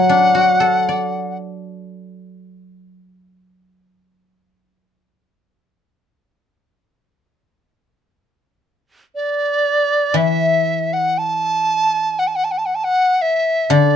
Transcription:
0.00 0.87 A2 soft
0.00 2.98 F#3 soft
0.00 1.37 F#5 medium
0.09 2.21 D4 soft
0.35 2.47 F#4 soft
0.60 2.72 A4 soft
0.89 3.00 D5 soft
9.15 10.18 D5 medium
10.14 13.20 E3 soft
10.14 10.95 E5 medium
10.93 11.20 F#5 medium
11.18 12.21 A5 medium
12.19 12.29 F#5 medium
12.27 12.37 A5 medium
12.36 12.46 F#5 medium
12.44 12.53 A5 medium
12.51 12.60 F#5 medium
12.58 12.67 A5 medium
12.66 12.77 F#5 medium
12.75 12.86 A5 medium
12.84 13.23 F#5 medium
13.22 13.74 E5 medium
13.70 13.96 D3 medium
13.70 13.96 D5 medium

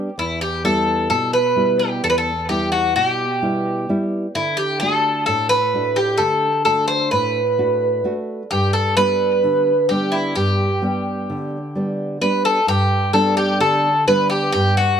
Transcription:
0.00 0.15 G4 medium
0.18 1.07 E2 medium
0.18 0.41 E4 medium
0.41 0.63 G4 medium
0.64 1.38 G3 soft
0.64 1.38 B3 soft
0.64 1.38 E4 soft
0.64 1.09 A4 medium
1.10 2.00 B2 medium
1.10 1.32 A4 medium
1.33 1.79 B4 medium
1.56 2.30 G3 soft
1.56 2.30 B3 soft
1.56 2.31 E4 soft
1.79 2.03 G4 medium
2.03 2.93 E2 medium
2.03 2.09 A4 medium
2.10 2.17 B4 medium
2.18 2.49 A4 medium
2.49 3.23 G3 soft
2.49 3.23 B3 soft
2.49 3.24 E4 soft
2.49 2.71 G4 medium
2.72 2.95 F#4 medium
2.96 3.85 B2 medium
2.96 3.96 G4 medium
3.42 3.88 G3 soft
3.42 3.88 B3 soft
3.42 3.89 E4 soft
3.89 4.26 G3 soft
3.89 4.26 B3 soft
3.89 4.26 E4 soft
4.35 5.25 D3 medium
4.35 4.56 E4 medium
4.57 4.79 G4 medium
4.80 5.55 A3 soft
4.80 5.56 D4 soft
4.80 5.56 F#4 medium
4.80 5.23 A4 medium
5.26 6.17 A2 medium
5.26 5.48 A4 medium
5.49 5.97 B4 medium
5.74 6.48 A3 soft
5.74 6.48 D4 soft
5.74 6.48 F#4 soft
5.96 6.20 G4 medium
6.18 7.09 D3 medium
6.18 6.62 A4 medium
6.65 7.40 A3 soft
6.65 7.40 D4 soft
6.65 7.40 F#4 soft
6.65 6.87 A4 medium
6.88 7.10 C5 medium
7.11 8.02 A2 medium
7.11 8.12 B4 medium
7.58 8.03 A3 soft
7.58 8.04 D4 soft
7.58 8.04 F#4 soft
8.04 8.41 A3 soft
8.04 8.42 D4 soft
8.04 8.42 F#4 soft
8.51 9.41 G2 medium
8.51 8.73 G4 medium
8.73 8.95 A4 medium
8.97 9.71 G3 soft
8.97 9.71 B3 soft
8.97 9.71 D4 soft
8.97 9.88 B4 medium
9.44 10.34 D3 medium
9.89 10.64 G3 soft
9.89 10.65 B3 soft
9.89 10.65 D4 soft
9.89 10.13 G4 medium
10.12 10.34 E4 medium
10.35 11.26 G2 medium
10.35 12.17 G4 medium
10.82 11.56 G3 soft
10.82 11.57 B3 soft
10.82 11.57 D4 soft
11.30 12.19 D3 medium
11.75 12.20 G3 soft
11.75 12.21 B3 soft
11.75 12.21 D4 soft
12.21 12.58 G3 soft
12.21 12.59 B3 soft
12.21 12.59 D4 soft
12.21 12.45 B4 medium
12.45 12.66 A4 medium
12.67 13.57 G2 medium
12.67 13.11 G4 medium
13.13 13.88 G3 medium
13.13 13.88 B3 soft
13.13 13.88 D4 medium
13.13 13.35 A4 medium
13.37 13.59 G4 medium
13.60 14.50 D3 medium
13.60 14.04 A4 medium
14.07 14.81 G3 soft
14.07 14.81 B3 soft
14.07 14.82 D4 soft
14.07 14.29 B4 medium
14.30 14.51 G4 medium
14.52 15.00 G2 medium
14.52 14.74 G4 medium
14.77 15.00 F#4 medium

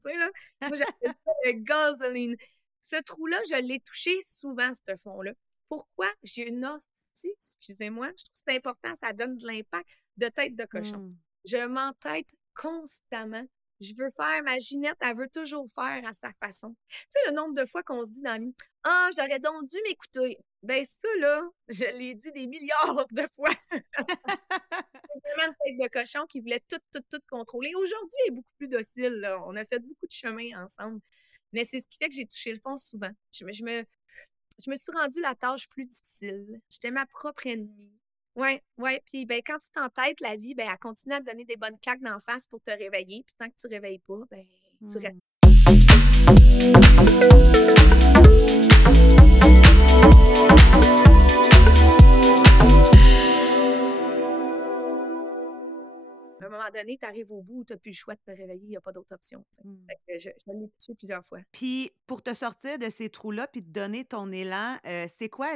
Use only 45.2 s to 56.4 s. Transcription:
45.43 45.65 E1 medium
45.43 47.29 G3 medium
45.43 47.29 B3 medium
45.43 48.06 E4 medium
45.43 49.14 E4 medium
45.43 49.14 B4 medium
45.43 kick loud
45.43 ride medium
45.43 shaker medium
45.58 shaker soft
45.66 45.88 E1 loud
45.66 open hi-hat loud
45.81 shaker medium
45.89 46.25 F#1 loud
45.89 kick loud
45.89 clap loud
45.89 ride medium
45.89 shaker medium
46.04 shaker soft
46.13 open hi-hat medium
46.24 46.49 E1 loud
46.24 47.99 B4 medium
46.24 shaker medium
46.29 48.06 F#5 medium
46.37 kick loud
46.37 ride medium
46.37 shaker medium
46.51 shaker soft
46.60 open hi-hat loud
46.74 46.96 E1 loud
46.74 cross-stick medium
46.74 shaker medium
46.83 kick loud
46.83 clap loud
46.83 ride medium
46.83 shaker medium
46.98 47.06 E1 loud
46.98 shaker soft
47.07 cross-stick medium
47.07 open hi-hat medium
47.21 47.36 B4 loud
47.21 shaker medium
47.30 47.52 A1 medium
47.30 49.16 A3 medium
47.30 49.16 C#4 medium
47.30 49.94 A4 medium
47.30 kick loud
47.30 ride medium
47.30 shaker medium
47.44 shaker soft
47.54 47.63 A4 medium
47.54 open hi-hat loud
47.68 47.74 A4 medium
47.68 51.82 B5 medium
47.68 shaker medium
47.77 48.13 B1 loud
47.77 kick loud
47.77 clap loud
47.77 ride medium
47.77 shaker medium
47.84 49.88 E5 medium
47.92 cross-stick medium
47.92 shaker soft
48.01 open hi-hat loud
48.15 48.36 C#2 loud
48.15 shaker medium
48.24 48.71 A4 medium
48.24 kick loud
48.24 ride medium
48.24 shaker medium
48.39 shaker soft
48.48 open hi-hat loud
48.62 shaker medium
48.71 kick loud
48.71 clap loud
48.71 ride medium
48.71 shaker medium
48.85 49.16 A1 loud
48.85 cross-stick medium
48.85 shaker soft
48.95 open hi-hat loud
49.09 shaker medium
49.18 49.40 B1 loud
49.18 51.04 B3 medium
49.18 51.04 D4 medium
49.18 51.04 F#4 medium
49.18 51.82 B4 medium
49.18 52.89 D5 medium
49.18 kick loud
49.18 ride medium
49.18 shaker medium
49.32 shaker soft
49.41 49.63 B1 loud
49.41 open hi-hat loud
49.55 shaker medium
49.65 50.00 C2 medium
49.65 kick loud
49.65 clap loud
49.65 ride medium
49.65 shaker medium
49.80 shaker soft
49.88 51.66 F#5 medium
49.88 open hi-hat loud
50.02 50.24 B1 loud
50.02 shaker medium
50.12 kick loud
50.12 ride medium
50.12 shaker medium
50.25 shaker soft
50.35 open hi-hat loud
50.49 50.71 B1 loud
50.49 cross-stick medium
50.49 shaker medium
50.59 kick loud
50.59 clap loud
50.59 ride medium
50.59 shaker medium
50.72 50.81 B1 loud
50.72 shaker soft
50.82 cross-stick medium
50.82 open hi-hat loud
50.96 shaker medium
51.05 51.27 C2 loud
51.05 52.91 C4 medium
51.05 52.93 C4 medium
51.05 52.91 E4 medium
51.05 52.91 G4 medium
51.05 kick loud
51.05 ride medium
51.05 shaker medium
51.20 shaker soft
51.29 open hi-hat loud
51.43 shaker medium
51.52 51.88 D2 loud
51.52 kick loud
51.52 clap loud
51.52 ride medium
51.52 shaker medium
51.62 52.93 G4 medium
51.66 cross-stick medium
51.66 shaker soft
51.76 open hi-hat loud
51.90 52.93 D5 medium
51.90 shaker medium
51.99 kick loud
51.99 ride medium
51.99 shaker medium
52.13 shaker soft
52.23 open hi-hat loud
52.36 shaker medium
52.46 kick loud
52.46 clap loud
52.46 ride medium
52.46 shaker medium
52.60 52.81 G1 loud
52.60 cross-stick medium
52.60 shaker soft
52.69 open hi-hat loud
52.85 shaker medium
52.93 53.15 E1 loud
52.93 54.76 E4 medium
52.93 kick loud
52.93 crash medium
53.02 54.77 B4 medium
53.09 54.77 F#5 medium

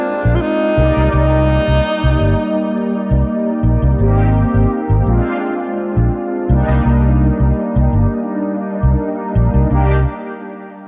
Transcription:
0.00 0.71 G#3 medium
0.00 0.71 C4 medium
0.00 0.37 D4 loud
0.00 0.71 D4 medium
0.00 0.72 F4 medium
0.25 0.36 A#1 medium
0.35 0.43 F4 medium
0.41 1.11 D#4 loud
0.76 0.90 C2 medium
0.76 3.92 G3 loud
0.76 3.92 A#3 medium
0.76 3.93 D#4 loud
0.76 3.93 D5 medium
0.96 1.07 C2 loud
1.12 1.57 C2 medium
1.12 3.23 D#4 loud
1.68 1.79 C2 medium
2.03 2.14 C2 medium
2.20 2.33 G1 medium
3.11 3.22 C2 medium
3.63 3.75 A#1 medium
3.82 3.93 C2 loud
3.98 4.43 G#1 loud
3.98 4.99 A#3 medium
3.98 5.00 C4 medium
3.98 5.00 D#4 medium
3.98 5.01 G4 medium
4.54 4.65 G#1 medium
4.89 5.00 G#1 medium
5.05 5.18 A#1 medium
5.05 6.42 G#3 medium
5.05 6.42 C4 medium
5.05 6.43 D4 medium
5.05 6.43 F4 medium
5.96 6.07 A#1 medium
6.48 6.61 C2 medium
6.48 9.63 G3 medium
6.48 9.64 A#3 medium
6.48 9.64 D4 medium
6.48 9.65 D#4 loud
6.68 6.79 C2 loud
6.85 7.29 C2 medium
7.40 7.50 C2 medium
7.76 7.86 C2 medium
7.92 8.04 G1 medium
8.83 8.93 C2 medium
9.35 9.47 A#1 loud
9.54 9.65 C2 loud
9.69 10.04 C2 medium
9.69 9.97 A#3 medium
9.69 9.98 D4 medium
9.69 9.99 D#4 medium
9.74 9.99 G4 loud

